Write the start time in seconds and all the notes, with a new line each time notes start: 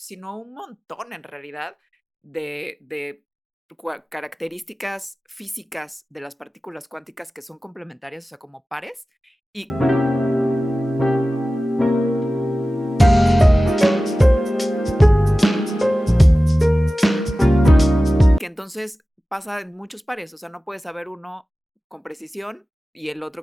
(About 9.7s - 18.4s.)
Already playing: F2 D#3 G#3 A#3 C4 G4 E5
9.80 C3 A#3 C#4 E4 F#4
9.89 G4
10.99 C3 A#3 C#4 E4 G4
11.79 C3 A#3 C#4 E4 A#4
13.00 F1 G#3 A#3 D#4 G4 F5, kick, closed hi-hat, crash, shaker
13.26 shaker
13.29 shaker
13.40 D#5, kick, shaker
13.65 G#3 A#3 D#4 F4, shaker
13.78 closed hi-hat, shaker
13.80 C#5, snare, shaker
14.06 shaker
14.19 C5, kick, shaker
14.46 shaker
14.60 closed hi-hat, shaker
14.85 shaker
14.87 muted fingered electric bass stroke, shaker
15.00 G1 G#4, kick, shaker
15.27 shaker
15.39 snare, closed hi-hat, shaker
15.66 shaker
15.79 C5, shaker
16.07 A#1, shaker
16.20 D#2, kick, closed hi-hat, shaker
16.47 shaker
16.48 shaker
16.60 A#4, shaker
16.87 shaker
16.98 closed hi-hat, shaker
17.00 snare, shaker
17.26 muted fingered electric bass stroke, shaker
17.39 C#2 G3 A#3 C#4 F4, shaker
17.65 G3 A#3 C#4 D#4, kick, shaker
17.80 closed hi-hat, shaker
18.05 shaker
18.07 shaker
18.20 A#5, kick, shaker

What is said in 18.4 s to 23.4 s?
que entonces pasa en muchos pares, o sea, no puedes saber uno con precisión y el otro